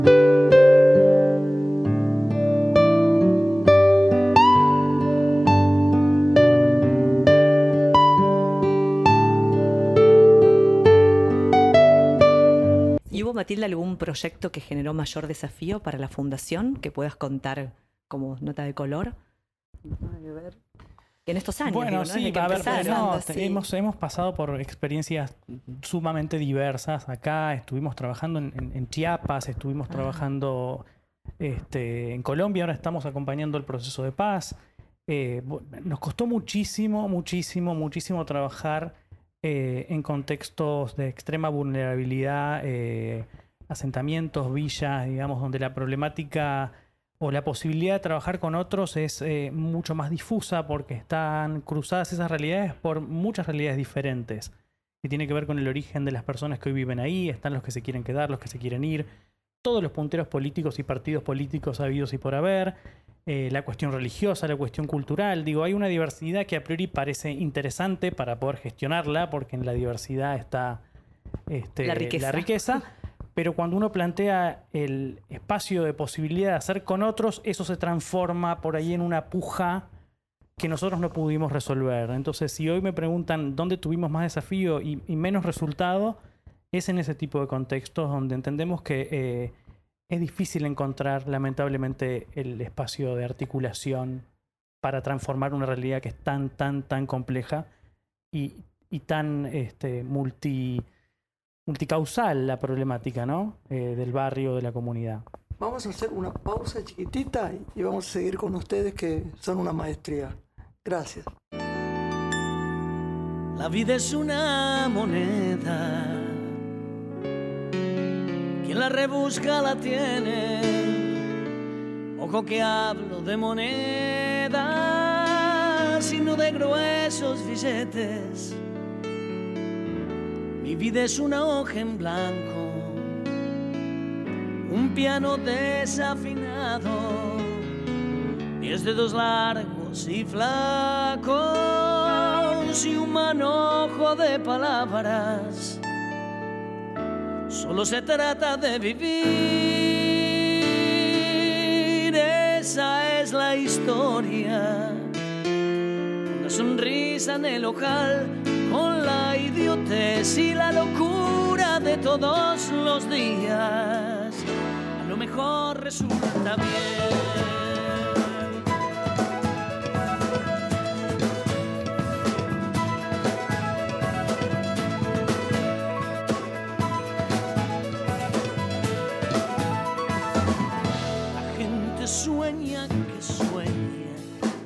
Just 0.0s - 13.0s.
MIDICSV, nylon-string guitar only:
0, 0, Header, 1, 2, 480
1, 0, Start_track
1, 0, Key_signature, 1, "major"
1, 0, Tempo, 899550
1, 17, Time_signature, 4, 2, 24, 8
1, 6925, End_track
2, 0, Start_track
2, 0, Title_t, "Nylon-string guitar"
2, 0, Program_c, 0, 24
2, 37, Note_on_c, 0, 71, 84
2, 274, Note_off_c, 0, 71, 0
2, 277, Note_on_c, 0, 72, 68
2, 726, Note_off_c, 0, 72, 0
2, 1470, Note_on_c, 0, 74, 78
2, 1929, Note_off_c, 0, 74, 0
2, 1961, Note_on_c, 0, 74, 84
2, 2325, Note_off_c, 0, 74, 0
2, 2327, Note_on_c, 0, 83, 92
2, 2917, Note_off_c, 0, 83, 0
2, 2919, Note_on_c, 0, 81, 88
2, 3374, Note_off_c, 0, 81, 0
2, 3395, Note_on_c, 0, 74, 82
2, 3873, Note_off_c, 0, 74, 0
2, 3879, Note_on_c, 0, 74, 89
2, 4240, Note_on_c, 0, 83, 90
2, 4245, Note_off_c, 0, 74, 0
2, 4831, Note_off_c, 0, 83, 0
2, 4833, Note_on_c, 0, 81, 87
2, 5288, Note_off_c, 0, 81, 0
2, 5317, Note_on_c, 0, 69, 77
2, 5769, Note_off_c, 0, 69, 0
2, 5793, Note_on_c, 0, 69, 84
2, 6151, Note_on_c, 0, 78, 90
2, 6158, Note_off_c, 0, 69, 0
2, 6258, Note_off_c, 0, 78, 0
2, 6266, Note_on_c, 0, 76, 85
2, 6510, Note_off_c, 0, 76, 0
2, 6515, Note_on_c, 0, 74, 90
2, 6925, Note_off_c, 0, 74, 0
2, 6925, End_track
0, 0, End_of_file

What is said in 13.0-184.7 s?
¿Y hubo, Matilda, algún proyecto que generó mayor desafío para la fundación que puedas contar como nota de color? ver en estos años. Bueno, sí, a ver, hemos, hemos pasado por experiencias sumamente diversas. Acá estuvimos trabajando en, Chiapas, estuvimos trabajando este, en Colombia, ahora estamos acompañando el proceso de paz. Eh, nos costó muchísimo, muchísimo, muchísimo trabajar eh, en contextos de extrema vulnerabilidad, eh, asentamientos, villas, digamos, donde la problemática o la posibilidad de trabajar con otros es eh, mucho más difusa porque están cruzadas esas realidades por muchas realidades diferentes. Y tiene que ver con el origen de las personas que hoy viven ahí, están los que se quieren quedar, los que se quieren ir, todos los punteros políticos y partidos políticos habidos y por haber, eh, la cuestión religiosa, la cuestión cultural. Digo, hay una diversidad que a priori parece interesante para poder gestionarla, porque en la diversidad está este, La riqueza pero cuando uno plantea el espacio de posibilidad de hacer con otros, eso se transforma por ahí en una puja que nosotros no pudimos resolver. Entonces, si hoy me preguntan dónde tuvimos más desafío y, menos resultado, es en ese tipo de contextos donde entendemos que eh, es difícil encontrar, lamentablemente, el espacio de articulación para transformar una realidad que es tan, tan, tan compleja y, tan este, multi multicausal la problemática, ¿no? Eh, del barrio, de la comunidad. Vamos a hacer una pausa chiquitita y vamos a seguir con ustedes que son una maestría. Gracias. La vida es una moneda. Quien la rebusca la tiene. Ojo que hablo de moneda, sino de gruesos billetes. Mi vida es una hoja en blanco un piano desafinado, diez dedos largos y flacos y un manojo de palabras. Solo se trata de vivir, esa es la historia. Una sonrisa en el ojal, idiotez y la locura de todos los días. Mejor resulta bien. La gente sueña que sueña,